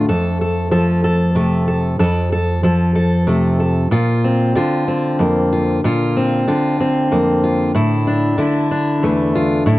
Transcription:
Already playing: A3
0.09 F2 A4
0.41 A4
0.71 F3 A4
1.04 A4
1.35 C3 A3
1.68 A4
1.99 F2 A4
2.32 A4
2.63 F3 A4
2.95 A4
3.27 C3 A3
3.60 A4
3.91 A#2 F4
4.24 C4
4.55 D3 F4
4.88 C4
5.19 F2 A#3
5.53 F4
5.84 A#2 F4
6.17 C4
6.48 D3 F4
6.80 C4
7.11 F2 A#3
7.44 F4
7.75 A2 E4
8.07 D4
8.38 D3 E4
8.71 D4
9.03 E2 A3
9.35 F4
9.66 A2 E4

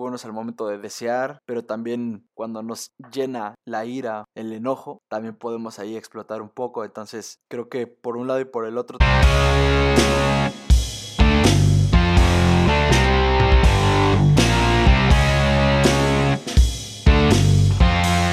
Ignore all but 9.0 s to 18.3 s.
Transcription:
9.00 C2 C3 G3 C4
9.22 C#2 C#3 G#3 C#4, kick, open hi-hat
9.96 snare, open hi-hat
10.70 kick, open hi-hat
11.19 D2 D3 A3 D4, kick
11.43 G1 G2 D3, snare, open hi-hat
11.93 F2 F3 C4 F4, kick
12.17 F1 F2 C3 F3, kick, open hi-hat
12.66 D2 D3 A3 D4
12.89 C2 C3 G3 C4, snare
13.40 mid tom
13.52 kick
13.63 G1 G2 D3 G3, kick, open hi-hat
14.12 G1 G2 D3
14.36 A#1 A#2 F3 A#3, snare, open hi-hat
14.86 C2 C3 G3 C4, kick
15.10 C#2 C#3 G#3 C#4, kick, open hi-hat
15.84 snare, open hi-hat
16.47 snare
16.57 kick, open hi-hat
17.07 D2 D3 A3 D4, kick
17.30 G1 G2 D3, snare, open hi-hat
17.80 F2 F3 C4 F4, kick
18.04 open hi-hat

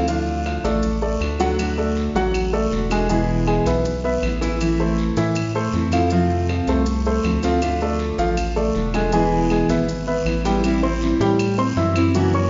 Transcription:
Already playing: D2
0.07 D3 F3 A3 D4 F4 F5, long guiro, maracas
0.27 maracas
0.46 F3 F4 F5, short guiro, claves, maracas
0.64 A1 A3 A4 D5, short guiro, maracas
0.83 muted steel-string acoustic guitar stroke, long guiro, maracas
1.02 A3 A4 D5, maracas
1.21 D2 D3 A3 D4 F4, short guiro, claves, maracas
1.39 F#3 A3 D4 F4 F#4 F#5, short guiro, maracas
1.58 D3 A3 D4 F#4, long guiro, claves, maracas
1.78 A3 A4 D5, maracas
1.97 short guiro, maracas
2.15 A1 F#3 F#4 F#5, short guiro, maracas
2.34 muted steel-string acoustic guitar stroke, long guiro, claves, maracas
2.53 A3 A4 D5, maracas
2.71 E1 D3 A3 D4 F#4, short guiro, maracas
2.90 G#3 A3 D4 F#4 G#4 G#5, short guiro, claves, maracas
3.09 B2 E3 G#3 B3 E4 G#4 G#5, long guiro, maracas
3.28 maracas
3.47 G#3 G#4 G#5, short guiro, claves, maracas
3.66 B1 B3 B4 E5, short guiro, maracas
3.85 muted steel-string acoustic guitar stroke, long guiro, maracas
4.04 B3 B4 E5, maracas
4.23 A1 E3 G#3 B3 E4, short guiro, claves, maracas
4.41 E3 G#3 B3 E4 E5, short guiro, maracas
4.60 E3 A3 C4 E4, claves, maracas
4.79 A3 A4 C5, maracas
4.98 short guiro, maracas
5.17 A2 E3 E4 E5, short guiro, maracas
5.35 muted steel-string acoustic guitar stroke, long guiro, claves, maracas
5.55 A3 A4 C5, maracas
5.73 F2 E3 A3 C4 E4, short guiro, maracas
5.92 F3 A3 C4 E4 F4 F5, short guiro, claves, maracas
6.10 C3 F3 A3 C4 F4 F5, long guiro, maracas
6.30 maracas
6.48 F3 F4 F5, short guiro, claves, maracas
6.67 C2 A3 A4 C5, short guiro, maracas
6.86 muted steel-string acoustic guitar stroke, long guiro, maracas
7.05 A3 A4 C5, maracas
7.24 D2 F3 A3 C4 F4, short guiro, claves, maracas
7.42 F3 A3 C4 F4 F5, short guiro, maracas
7.61 D3 A3 D4 F4, long guiro, claves, maracas
7.81 A3 A4 D5, maracas
7.99 short guiro, maracas
8.18 A1 F3 F4 F5, short guiro, maracas
8.37 muted steel-string acoustic guitar stroke, long guiro, claves, maracas
8.56 A3 A4 D5, maracas
8.75 E1 D3 A3 D4 F4, short guiro, maracas
8.94 G#3 A3 D4 F4 G#4 G#5, short guiro, claves, maracas
9.12 B2 E3 G#3 B3 E4 G#4 G#5, long guiro, maracas
9.32 maracas
9.50 G#3 G#4 G#5, short guiro, claves, maracas
9.69 G#1 B3 B4 E5, short guiro, maracas
9.88 muted steel-string acoustic guitar stroke, long guiro, maracas
10.07 B3 B4 E5, maracas
10.25 A1 E3 G#3 B3 E4, short guiro, claves, maracas
10.44 E3 G3 G#3 B3 E4 G4 G5, short guiro, maracas
10.63 E3 G3 C4 E4, long guiro, claves, maracas
10.82 G3 C4 E4 C5 C6, maracas
11.01 E3 G3 C4 E4, short guiro, maracas
11.20 A2 G3 G4 G5, short guiro, maracas
11.39 muted steel-string acoustic guitar stroke, long guiro, claves, maracas
11.58 C4 C5 C6, maracas
11.77 F#2 E3 G3 C4 E4 E5 E6, short guiro, maracas
11.95 G3 C4 E4, short guiro, claves, maracas
12.14 C#3 E3 F#3 A#3 C#4 F#4 F#5, long guiro, maracas
12.33 E3 A#3 C#4 F#4 C#5 C#6, maracas

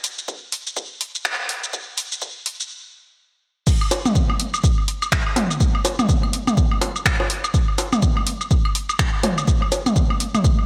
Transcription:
0.04 open hi-hat, shaker
0.18 shaker
0.28 kick, shaker
0.52 open hi-hat, shaker
0.67 shaker
0.77 kick, shaker
1.01 open hi-hat
1.15 shaker
1.25 finger snap, kick, shaker
1.49 open hi-hat
1.64 shaker
1.73 kick, shaker
1.98 open hi-hat, shaker
2.12 shaker
2.22 kick, shaker
2.46 open hi-hat, shaker
2.60 shaker
3.67 kick, crash, shaker
3.81 claves, low woodblock
3.91 open hi-hat, high bongo, shaker
4.06 mid tom, low woodblock, shaker
4.15 kick, shaker
4.30 low woodblock
4.40 open hi-hat, claves, shaker
4.54 low woodblock, shaker
4.64 kick, shaker
4.78 low woodblock
4.88 open hi-hat
5.02 claves, low woodblock, shaker
5.12 finger snap, kick, shaker
5.26 low woodblock
5.36 mid tom, open hi-hat, high bongo, shaker
5.51 low woodblock, shaker
5.60 kick, claves, shaker
5.75 low woodblock
5.85 open hi-hat, high bongo, shaker
5.99 mid tom, low woodblock, shaker
6.09 kick, shaker
6.23 claves, low woodblock
6.33 open hi-hat, shaker
6.47 mid tom, low woodblock, shaker
6.57 kick, shaker
6.71 low woodblock
6.81 open hi-hat, high bongo, claves
6.96 low woodblock, shaker
7.06 finger snap, kick, shaker
7.20 high bongo, low woodblock
7.30 open hi-hat, shaker
7.44 claves, low woodblock, shaker
7.54 kick, shaker
7.68 low woodblock
7.78 open hi-hat, high bongo, shaker
7.93 mid tom, low woodblock, shaker
8.02 kick, claves, shaker
8.17 low woodblock
8.27 open hi-hat, shaker
8.41 low woodblock, shaker
8.51 kick, shaker
8.65 claves, low woodblock
8.75 open hi-hat
8.89 low woodblock, shaker
8.99 finger snap, kick, shaker
9.14 low woodblock
9.23 mid tom, open hi-hat, high bongo, claves, shaker
9.38 low woodblock, shaker
9.48 kick, shaker
9.62 low woodblock
9.72 open hi-hat, high bongo, shaker
9.86 mid tom, claves, low woodblock, shaker
9.96 kick, shaker
10.10 low woodblock
10.20 open hi-hat, shaker
10.35 mid tom, low woodblock, shaker
10.44 kick, claves, shaker
10.59 low woodblock

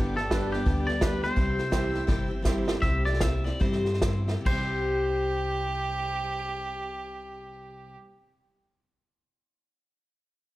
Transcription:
Already playing: G1 G2 D3 G3 B3 D4 G4 B4 D5 G5 D6
0.15 G3 B3 D4 G4 A4, snare
0.30 G3 B3 D4 G4 B4, kick, snare, hi-hat pedal
0.52 G3 B3 D4 G4, snare
0.66 D2 G2 D3 G3 B3 D4 G4, kick, snare
0.87 G3 B3 D4 G4 D5, snare
1.01 G3 B3 D4 G4 B4, kick, snare, hi-hat pedal
1.23 G3 B3 D4 G4 C5, snare
1.36 C2 C3 G3 C4 E4 G4 C5 E5 E6, kick, snare
1.58 C4 E4 G4, snare
1.71 G3 C4 E4 G4 C5, kick, snare, hi-hat pedal
1.94 C4 E4 G4, snare
2.07 G1 C3 G3 C4 E4 G4, kick, snare
2.28 C4 E4 G4
2.42 G3 C4 E4 G4 C5, kick, snare, hi-hat pedal
2.65 C4 E4 G4, snare
2.82 C2 C3 G3 C4 E4 G4 E5, kick, snare
3.05 C4 E4 G4 D5, snare
3.13 snare
3.20 G3 C4 E4 G4 E5, kick, snare, hi-hat pedal
3.44 C4 E4 G4 D5, snare
3.59 G2 C3 G3 C4 E4 G4 C5, kick, snare
3.72 snare
3.85 C4 E4 G4, snare
3.94 snare
4.01 G3 C4 E4 G4, kick, snare, hi-hat pedal
4.28 C4 E4 G4, snare
4.41 C3
4.45 C2 G3 G4 C5, kick, crash
4.51 C4 E4
4.60 G4

